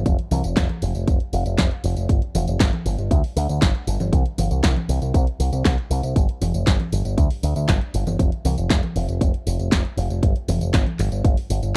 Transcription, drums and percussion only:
0.06 kick loud
0.06 closed hi-hat medium
0.06 tambourine soft
0.19 closed hi-hat soft
0.31 open hi-hat loud
0.31 tambourine medium
0.31 high conga medium
0.44 closed hi-hat soft
0.44 tambourine soft
0.57 kick loud
0.57 snare loud
0.57 clap medium
0.57 closed hi-hat medium
0.57 tambourine soft
0.69 closed hi-hat soft
0.69 high conga medium
0.82 open hi-hat loud
0.82 tambourine medium
0.95 closed hi-hat soft
0.95 tambourine soft
1.08 kick loud
1.08 closed hi-hat medium
1.08 tambourine soft
1.20 closed hi-hat soft
1.33 open hi-hat loud
1.33 tambourine medium
1.46 closed hi-hat soft
1.46 tambourine soft
1.58 kick loud
1.58 snare loud
1.58 clap loud
1.58 closed hi-hat loud
1.58 tambourine soft
1.71 closed hi-hat soft
1.84 open hi-hat loud
1.84 tambourine medium
1.97 closed hi-hat soft
1.97 tambourine soft
2.09 kick loud
2.09 closed hi-hat medium
2.09 tambourine soft
2.22 closed hi-hat soft
2.35 open hi-hat loud
2.35 tambourine medium
2.35 high conga medium
2.48 closed hi-hat soft
2.48 tambourine soft
2.60 kick loud
2.60 snare loud
2.60 clap medium
2.60 closed hi-hat medium
2.60 tambourine soft
2.73 closed hi-hat soft
2.73 high conga medium
2.86 open hi-hat loud
2.86 tambourine medium
2.98 closed hi-hat soft
2.98 tambourine soft
3.11 kick loud
3.11 closed hi-hat medium
3.11 tambourine soft
3.24 open hi-hat medium
3.37 open hi-hat loud
3.37 tambourine medium
3.49 closed hi-hat soft
3.49 tambourine soft
3.62 kick loud
3.62 snare loud
3.62 clap medium
3.62 closed hi-hat medium
3.62 tambourine soft
3.75 closed hi-hat soft
3.87 open hi-hat loud
3.87 tambourine medium
4.00 closed hi-hat soft
4.00 tambourine soft
4.00 high conga medium
4.13 kick loud
4.13 closed hi-hat medium
4.13 tambourine soft
4.26 closed hi-hat soft
4.38 open hi-hat loud
4.38 tambourine medium
4.38 high conga medium
4.51 closed hi-hat soft
4.51 tambourine soft
4.63 kick loud
4.63 snare loud
4.63 clap medium
4.63 closed hi-hat medium
4.63 tambourine soft
4.76 closed hi-hat soft
4.76 high conga medium
4.89 open hi-hat loud
4.89 tambourine medium
5.02 closed hi-hat soft
5.02 tambourine soft
5.14 kick loud
5.14 closed hi-hat medium
5.14 tambourine soft
5.27 closed hi-hat soft
5.40 open hi-hat loud
5.40 tambourine medium
5.53 closed hi-hat soft
5.53 tambourine soft
5.65 kick loud
5.65 snare loud
5.65 clap medium
5.65 closed hi-hat medium
5.65 tambourine soft
5.78 closed hi-hat soft
5.91 open hi-hat loud
5.91 tambourine medium
6.03 closed hi-hat soft
6.03 tambourine soft
6.16 kick loud
6.16 closed hi-hat medium
6.16 tambourine soft
6.29 closed hi-hat soft
6.42 open hi-hat loud
6.42 tambourine medium
6.42 high conga medium
6.54 closed hi-hat soft
6.54 tambourine soft
6.67 kick loud
6.67 snare loud
6.67 clap medium
6.67 closed hi-hat medium
6.67 tambourine soft
6.80 closed hi-hat soft
6.80 high conga medium
6.92 open hi-hat loud
6.92 tambourine medium
7.05 closed hi-hat soft
7.05 tambourine soft
7.18 kick loud
7.18 closed hi-hat medium
7.18 tambourine soft
7.31 open hi-hat medium
7.43 open hi-hat loud
7.43 tambourine medium
7.56 closed hi-hat soft
7.56 tambourine soft
7.68 kick loud
7.68 snare loud
7.68 clap medium
7.68 closed hi-hat medium
7.68 tambourine soft
7.81 closed hi-hat soft
7.94 open hi-hat loud
7.94 tambourine medium
8.07 closed hi-hat soft
8.07 tambourine soft
8.07 high conga medium
8.19 kick loud
8.19 closed hi-hat loud
8.19 tambourine soft
8.32 closed hi-hat soft
8.45 open hi-hat loud
8.45 tambourine medium
8.45 high conga medium
8.58 closed hi-hat soft
8.58 tambourine soft
8.70 kick loud
8.70 snare loud
8.70 clap medium
8.70 closed hi-hat loud
8.70 tambourine soft
8.83 closed hi-hat soft
8.83 high conga medium
8.96 open hi-hat loud
8.96 tambourine medium
9.09 closed hi-hat soft
9.09 tambourine soft
9.21 kick loud
9.21 closed hi-hat loud
9.21 tambourine soft
9.34 closed hi-hat soft
9.47 open hi-hat loud
9.47 tambourine medium
9.59 closed hi-hat soft
9.59 tambourine soft
9.72 kick loud
9.72 snare loud
9.72 clap medium
9.72 closed hi-hat loud
9.72 tambourine soft
9.85 closed hi-hat soft
9.98 open hi-hat loud
9.98 tambourine medium
10.10 closed hi-hat soft
10.10 tambourine soft
10.23 kick loud
10.23 closed hi-hat loud
10.23 tambourine soft
10.36 closed hi-hat soft
10.48 open hi-hat loud
10.48 tambourine medium
10.48 high conga medium
10.61 closed hi-hat soft
10.61 tambourine soft
10.74 kick loud
10.74 snare loud
10.74 clap medium
10.74 closed hi-hat loud
10.74 tambourine soft
10.86 closed hi-hat soft
10.86 high conga medium
10.99 clap medium
10.99 open hi-hat loud
10.99 tambourine medium
11.12 closed hi-hat soft
11.12 tambourine soft
11.24 kick loud
11.24 closed hi-hat medium
11.24 tambourine soft
11.37 open hi-hat medium
11.50 open hi-hat loud
11.50 tambourine medium
11.63 closed hi-hat soft
11.63 tambourine soft

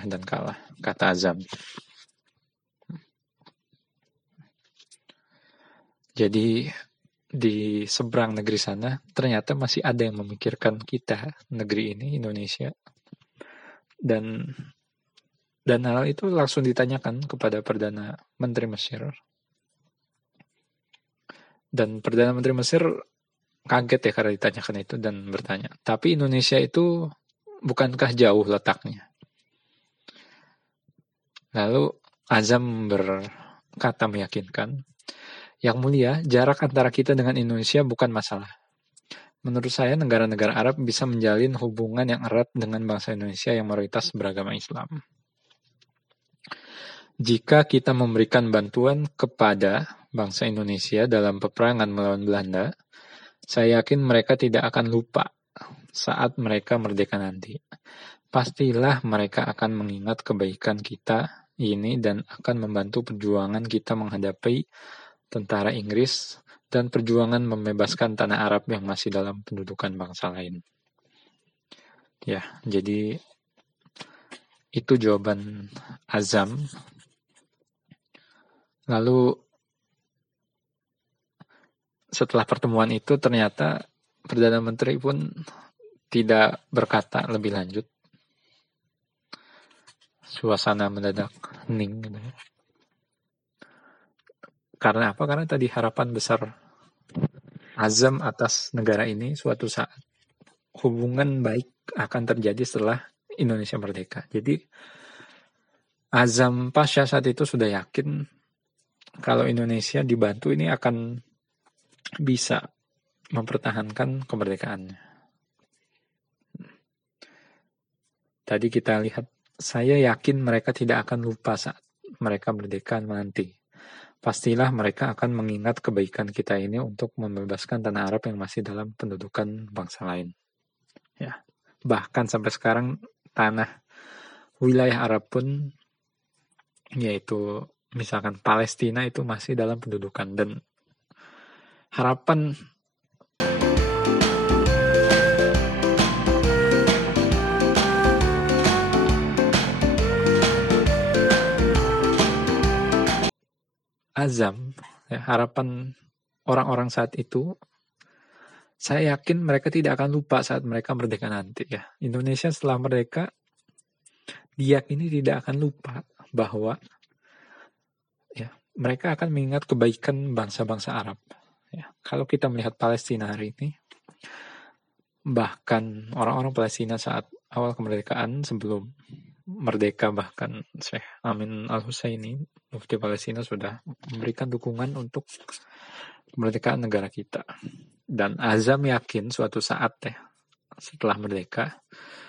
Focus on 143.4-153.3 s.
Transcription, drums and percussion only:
143.61 ride bell medium
143.61 tambourine medium
143.77 kick loud
143.77 ride bell medium
143.77 tambourine medium
144.05 ride bell medium
144.05 tambourine medium
144.21 snare loud
144.21 clap loud
144.21 ride bell medium
144.21 tambourine medium
144.49 kick medium
144.49 ride bell medium
144.49 tambourine medium
144.66 kick loud
144.66 ride bell medium
144.66 tambourine medium
144.94 ride bell medium
144.94 tambourine medium
145.02 snare soft
145.10 snare loud
145.10 clap medium
145.10 ride bell medium
145.10 tambourine loud
145.38 snare soft
145.38 ride bell medium
145.38 tambourine medium
145.54 kick loud
145.54 ride bell medium
145.54 tambourine medium
145.82 ride bell medium
145.82 tambourine medium
145.99 snare loud
145.99 clap medium
145.99 ride bell medium
145.99 tambourine loud
146.26 kick medium
146.26 ride bell medium
146.26 tambourine medium
146.43 kick loud
146.43 ride bell medium
146.43 tambourine medium
146.71 ride bell medium
146.71 tambourine medium
146.87 snare loud
146.87 clap medium
146.87 ride bell medium
146.87 tambourine loud
147.15 snare soft
147.15 ride bell medium
147.15 tambourine medium
147.32 kick loud
147.32 ride bell medium
147.32 tambourine medium
147.60 ride bell medium
147.60 tambourine medium
147.76 snare loud
147.76 clap medium
147.76 ride bell medium
147.76 tambourine loud
148.04 kick medium
148.04 ride bell medium
148.04 tambourine medium
148.21 kick loud
148.21 ride bell medium
148.21 tambourine medium
148.49 ride bell medium
148.49 tambourine medium
148.57 snare soft
148.65 snare loud
148.65 clap loud
148.65 ride bell medium
148.65 tambourine medium
148.93 ride bell medium
148.93 tambourine medium
149.09 kick loud
149.09 ride bell medium
149.09 tambourine medium
149.37 ride bell medium
149.37 tambourine soft
149.54 snare loud
149.54 clap loud
149.54 ride bell medium
149.54 tambourine medium
149.81 kick medium
149.81 ride bell medium
149.81 tambourine medium
149.98 kick loud
149.98 ride bell medium
149.98 tambourine medium
150.26 ride bell medium
150.26 tambourine medium
150.34 snare soft
150.42 snare loud
150.42 clap loud
150.42 ride bell medium
150.42 tambourine medium
150.70 snare soft
150.70 ride bell medium
150.70 tambourine medium
150.86 kick loud
150.86 ride bell medium
150.86 tambourine medium
151.14 ride bell medium
151.14 tambourine soft
151.31 snare loud
151.31 clap loud
151.31 ride bell medium
151.31 tambourine loud
151.58 kick medium
151.58 ride bell soft
151.58 tambourine medium
151.75 kick loud
151.75 ride bell medium
151.75 tambourine medium
152.03 ride bell medium
152.03 tambourine medium
152.11 snare soft
152.19 snare loud
152.19 clap loud
152.19 ride bell medium
152.19 tambourine loud
152.47 ride bell medium
152.47 tambourine medium
152.63 kick loud
152.63 ride bell medium
152.63 tambourine medium
152.92 ride bell medium
152.92 tambourine soft
153.07 snare medium
153.07 clap loud
153.07 tambourine loud
153.22 snare medium

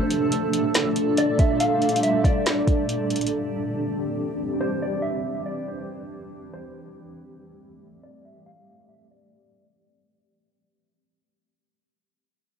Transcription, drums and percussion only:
0.10 closed hi-hat medium
0.32 closed hi-hat medium
0.53 closed hi-hat medium
0.75 snare loud
0.75 closed hi-hat medium
0.96 closed hi-hat medium
1.17 closed hi-hat medium
1.39 kick medium
1.39 closed hi-hat medium
1.60 closed hi-hat medium
1.82 closed hi-hat soft
1.89 closed hi-hat medium
1.96 closed hi-hat medium
2.03 closed hi-hat medium
2.24 kick medium
2.24 closed hi-hat medium
2.46 snare loud
2.46 closed hi-hat medium
2.67 kick medium
2.67 closed hi-hat medium
2.89 closed hi-hat medium
3.10 closed hi-hat medium
3.16 closed hi-hat medium
3.21 closed hi-hat medium
3.27 closed hi-hat medium

